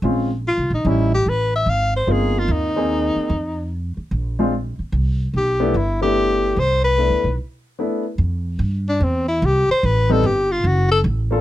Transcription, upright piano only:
0.03 G#3 C4 C#4 F4
0.86 G3 C#4 D#4 E4
2.07 A#3 C4 D#4 F4
2.76 A#3 C4 D#4 G#4
4.39 G#3 C4 D4 F4
5.60 A3 B3 D4 E4
6.01 A3 B3 D4 E4
6.97 A3 B3 D4 E4
7.79 A3 B3 D4 E4
10.09 G3 B3 C4 D#4
11.31 A#3 D4 F4 A4

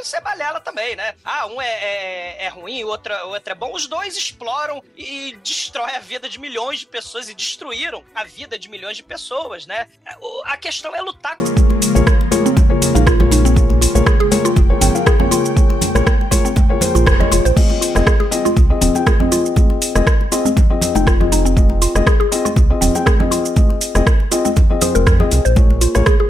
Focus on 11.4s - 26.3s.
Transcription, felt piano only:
Already playing: A#3 F4 G#4 C#5
11.57 A#3 F4 G#4 C#5
11.95 A#3 F4 G#4 C#5
12.31 A#3 F4 G#4 C#5
12.70 A#3 F4 G#4 C#5
12.95 A#3 F4 G#4 F5
13.20 A#3 F4 G#4 C#5
13.56 A#3 F4 C#5
13.95 A#3 F4 G#4 C#5
14.31 A#3 F4 G#4 C#5
14.70 A#3 F4 G#4 C#5
14.95 A#3 F4 G#4 F5
15.20 A#3 F4 G#4 C#5
15.56 A#3 F4 G#4 C#5
15.95 A#3 F4 G#4 C#5
16.31 A#3 F4 G#4 C#5
16.70 A#3 F4 G#4 C#5
16.81 A#3 F4 G#4 C5
17.20 A#3 F4 G#4 C#5
17.31 A#3 F4 G#4 C#5
17.56 C4 F4 G#4 D#5
17.95 C4 F4 G#4 D#5
18.31 C4 F4 G#4 D#5
18.70 C4 F4 G#4 D#5
18.95 C4 F4 G#4 G5
19.20 C4 F4 G#4 D#5
19.57 C4 F4 G#4 D#5
19.95 C4 F4 G#4 D#5
20.32 C4 F4 G#4 D#5
20.70 C4 F4 G#4 D#5
20.95 C4 F4 G#4 G5
21.20 C4 F4 G#4 D#5
21.57 C4 F4 G#4 D#5
21.95 C4 F4 G#4 D#5
22.32 C4 F4 G#4 D#5
22.70 C4 F4 G#4 D#5
22.95 C4 F4 G#4 G5
23.20 C4 F4 G#4 D#5
23.57 C4 F4 G#4 D#5
23.95 C4 F4 G#4 D#5
24.32 C4 F4 G#4 D#5
24.70 C4 F4 G#4 D#5
24.82 C4 F4 G#4 C5
25.20 C4 F4 G#4 D#5
25.32 C4 F4 G#4 D#5
25.57 A#3 F4 G#4 C#5
25.95 A#3 F4 G#4 C#5

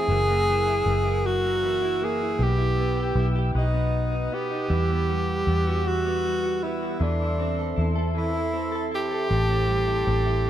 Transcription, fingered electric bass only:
0.08 F#1
0.86 F#1
2.39 B1
3.15 B1
3.55 B1
4.70 E2
5.47 E2
7.01 E2
7.78 E2
9.31 A1
10.07 A1

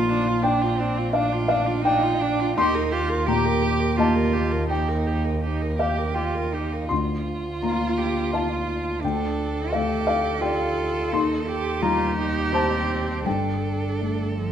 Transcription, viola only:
Already playing: F4
0.09 D4
0.28 F4
0.44 D4
0.62 F4
0.80 D4
0.98 F4
1.15 D4
1.33 F4
1.49 D4
1.66 F4
1.84 D4
2.03 F4
2.21 D4
2.40 F4
2.58 G4
2.75 A#4
2.92 G4
3.09 A#4
3.26 G4
3.45 A#4
3.62 G4
3.80 A#4
3.98 G4
4.15 A#4
4.33 G4
4.52 A#4
4.69 G4
4.88 A#4
5.07 G4
5.25 A#4
5.43 G4
5.62 A#4
5.80 G4
5.98 A#4
6.15 G4
6.35 A#4
6.54 G4
6.73 A#4
6.90 F4
9.04 A4
11.85 G4
13.27 A4

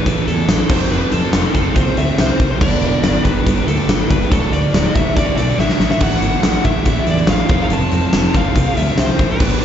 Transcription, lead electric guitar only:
Already playing: B4
0.27 A4
0.70 C5
0.91 B4
1.13 A4
1.55 A4
1.76 C5
1.98 E5
2.20 C5
2.51 C5
2.62 D5
3.24 B4
3.67 A4
4.10 B4
4.32 A4
4.52 D5
4.95 E5
5.16 D5
5.37 D5
5.60 E5
5.92 E5
6.02 F#5
6.65 E5
7.10 D5
7.30 F5
7.63 F5
7.73 A5
8.37 F5
8.77 E5
8.99 C5
9.31 B4

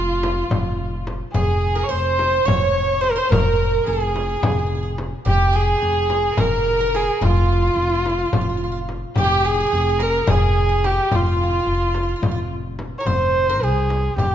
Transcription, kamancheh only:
Already playing: F4
1.33 G#4
1.84 C#5
1.91 C5
2.46 C#5
3.01 C5
3.11 A#4
3.18 C5
3.32 A#4
3.89 G#4
5.28 G4
5.56 G#4
6.40 A#4
6.96 G#4
7.24 F4
9.20 G4
9.46 G#4
10.02 A#4
10.31 G#4
10.86 G4
11.15 F4
12.99 C#5
13.06 C5
13.64 G#4
14.18 G4

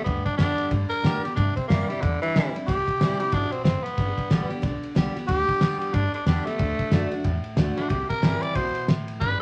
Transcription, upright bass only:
0.06 D2
0.38 F#2
0.58 muted upright bass stroke
0.71 G2
1.03 A2
1.23 muted upright bass stroke
1.37 G2
1.69 F#2
2.03 E2
2.34 D2
2.55 muted upright bass stroke
2.68 C2
2.88 muted upright bass stroke
3.00 A1
3.20 muted upright bass stroke
3.33 G1
3.52 muted upright bass stroke
3.64 F#1
3.83 muted upright bass stroke
3.98 G1
4.30 A1
4.63 B1
4.82 muted upright bass stroke
4.95 C2
5.16 muted upright bass stroke
5.29 D2
5.61 F#2
5.81 muted upright bass stroke
5.94 G2
6.14 muted upright bass stroke
6.26 E2
6.60 D2
6.92 F#2
7.25 E2
7.56 D2
7.90 C2
8.10 muted upright bass stroke
8.23 G1
8.55 B1
8.75 muted upright bass stroke
8.89 A1
9.21 G1

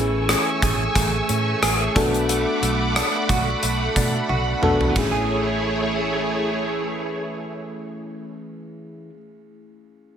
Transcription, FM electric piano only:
Already playing: A3 C#4 E4 G#4
1.95 B3 D4 F#4 A4
4.62 B3 D4 F#4 A4
4.94 A3 C#4 E4
4.99 G#4

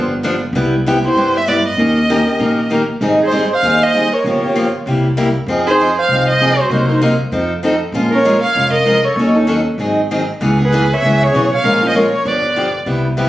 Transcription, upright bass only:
Already playing: G1
0.53 C2
1.15 G2
1.77 D#2
2.40 A#1
3.01 G#1
3.62 D#2
4.24 G1
4.86 C2
5.46 F2
6.08 C2
6.70 C2
7.31 F2
7.92 A#1
8.55 F1
9.16 D#2
9.78 G#1
10.41 C#2
11.02 C#2
11.33 B1
11.64 A#1
12.25 G1
12.86 C2

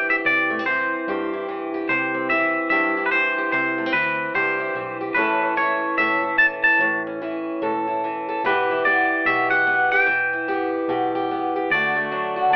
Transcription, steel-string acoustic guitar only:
Already playing: G2 E3 C4 E4 G4
0.11 G4
0.26 C3
0.50 A3
0.59 C4
0.68 E3 E4
1.08 G2 G4
1.33 E4
1.49 E3
1.74 G4
1.90 C3
2.14 C4
2.31 E3 E4
2.71 G2 G4
2.97 E4
3.12 E3
3.38 G4
3.53 C3
3.78 A3
3.86 C4
3.94 E3 E4
4.35 G2 G4
4.59 E4
4.75 E3
5.01 G4
5.16 A2 E3 C#4 E4 A4
5.42 C#4
5.57 E3 E4
5.98 A2 A4
6.24 E4
6.40 E3
6.66 A4
6.81 A2
7.07 C#4
7.22 E3 E4
7.62 A2 A4
7.88 E4
8.04 E3
8.29 A4
8.44 E3 B3 E4 G4
8.71 E4
8.86 B3 G4
9.27 B2 G4
9.51 G4
9.67 B3
9.92 G4
10.06 E3
10.33 E4
10.48 B3 G4
10.89 B2 G4
11.15 G4
11.31 B3
11.56 G4
11.72 D3 A3 D4 F#4
11.96 A3
12.11 F#3 D4
12.36 F#4
12.52 A2

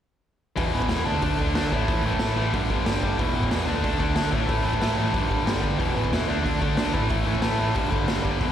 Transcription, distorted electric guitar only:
0.56 E2 B2 E3
0.73 E2 B2 E3
0.89 E2 B2 E3
1.05 D3 A3 D4
1.22 D3 A3 D4
1.38 D3 A3 D4
1.55 D3 A3 D4
1.72 A2 E3 A3
1.87 A2 E3 A3
2.05 A2 E3 A3
2.21 A2 E3 A3
2.37 A2 E3 A3
2.53 G2 D3 G3
2.70 G2 D3 G3
2.85 G2 D3 G3
3.01 G2 D3 G3
3.17 E2 B2 E3
3.34 E2 B2 E3
3.51 E2 B2 E3
3.67 D3 A3 D4
3.83 D3 A3 D4
3.99 D3 A3 D4
4.16 D3 A3 D4
4.31 A2 E3 A3
4.47 A2 E3 A3
4.64 A2 E3 A3
4.80 A2 E3 A3
4.97 A2 E3 A3
5.12 G2 D3 G3
5.28 G2 D3 G3
5.45 G2 D3 G3
5.61 G2 D3 G3
5.78 E2 B2 E3
5.95 E2 B2 E3
6.11 E2 B2 E3
6.28 D3 A3 D4
6.44 D3 A3 D4
6.61 D3 A3 D4
6.78 D3 A3 D4
6.93 A2 E3 A3
7.10 A2 E3 A3
7.26 A2 E3 A3
7.41 A2 E3 A3
7.59 A2 E3 A3
7.74 G2 D3 G3
7.90 G2 D3 G3
8.07 G2 D3 G3
8.22 G2 D3 G3
8.40 E2 B2 E3

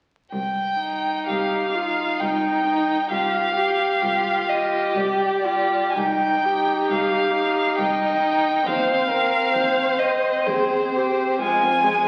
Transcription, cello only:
0.32 C2
1.28 C2
2.20 C2
3.10 C2
4.02 C2
4.95 C2
5.96 C2
6.90 C2
7.78 C2
8.67 D#2
9.54 D#2
10.47 D#2
11.41 F2

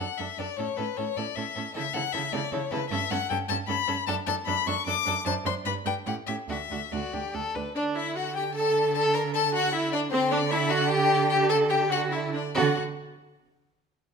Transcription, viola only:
0.00 D4
0.19 D4
0.39 D4
0.59 C#4
0.79 C#4
0.98 C#4
1.18 C#4
1.38 C#4
1.57 C#4
1.76 E4
1.95 E4
2.14 E4
2.34 E4
2.53 E4
2.73 E4
2.92 C#4
3.12 C#4
3.31 C#4
3.50 C#4
3.69 C#4
3.88 C#4
4.08 D4
4.27 D4
4.48 D4
4.67 D4
4.87 D4
5.06 D4
5.26 D4
5.45 D4
5.66 D4
5.86 D4
6.06 C#4
6.28 C#4
6.49 D4
6.71 D4
6.92 D4
7.13 D4
7.34 D4
7.55 D4
7.76 D4
7.96 E4
8.15 F#4
8.36 G4
8.56 A4
8.96 A4
9.15 A#4
9.35 A4
9.54 F#4
9.74 E4
9.93 D4
10.13 C4
10.32 D4
10.52 E4
10.71 F#4
10.90 G4
11.30 G4
11.49 A4
11.70 G4
11.91 F#4
12.12 E4
12.34 D4
12.56 F#4

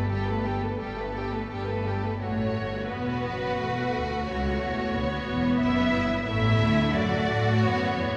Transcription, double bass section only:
0.10 G1
0.82 G1
1.52 G1
2.24 A1
2.59 G1
2.94 E1
3.28 F#1
3.63 E1
3.97 D2
4.30 C#2
4.64 E1
4.96 D2
5.28 E1
5.61 F#1
5.93 G1
6.27 A1
6.59 D2
6.94 F#2
7.26 A2
7.61 F#2
7.98 E2

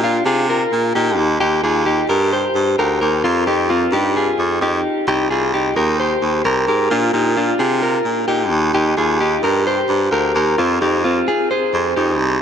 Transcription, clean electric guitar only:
0.04 D4 F4
0.26 F4 G#4
0.50 F4 A#4
0.95 D#4 G4
1.40 D#4 G4
1.64 F4 G#4
1.86 D#4 G4
2.09 G4 A#4
2.33 G4 C5
2.79 G4 A#4
3.01 G4 A#4
3.24 C4 F4
3.47 D#4 G4
3.70 C4 F4
3.93 D#4 G4
4.17 F4 G#4
4.62 D#4 G4
5.08 D#4 G4
5.30 F4 G#4
5.54 D#4 G4
5.77 G4 A#4
6.00 G4 C5
6.45 G4 A#4
6.68 G4 A#4
6.91 D4 F4
7.14 D#4 G4
7.37 D4 F4
7.59 F4 G#4
7.82 F4 A#4
8.28 D#4 G4
8.75 D#4 G4
8.98 F4 G#4
9.20 D#4 G4
9.44 G4 A#4
9.67 G4 C5
10.12 G4 A#4
10.36 G4 A#4
10.58 C4 F4
10.82 D#4 G4
11.04 C4 F4
11.28 F4 G#4
11.51 G#4 C5
11.96 D#4 G4

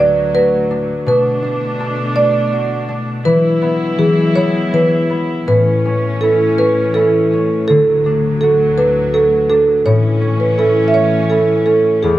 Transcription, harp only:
Already playing: D3 A3 D4 F#4
0.34 F#4
0.71 D4
1.06 B2
1.43 D4
1.80 A4
2.16 D4
2.53 F#4
2.89 D4
3.25 E3
3.62 B3
3.98 E3
4.36 B3
4.73 E3
5.10 B3
5.47 A2
5.86 C#4
6.22 E4
6.58 C#4
6.96 E4
7.33 C#4
7.70 D3
8.06 D4
8.43 F#4
8.78 D4
9.14 F#4
9.50 D4
9.86 A2
10.21 C#4
10.58 E4
10.94 C#4
11.30 E4
11.67 C#4
12.04 E2

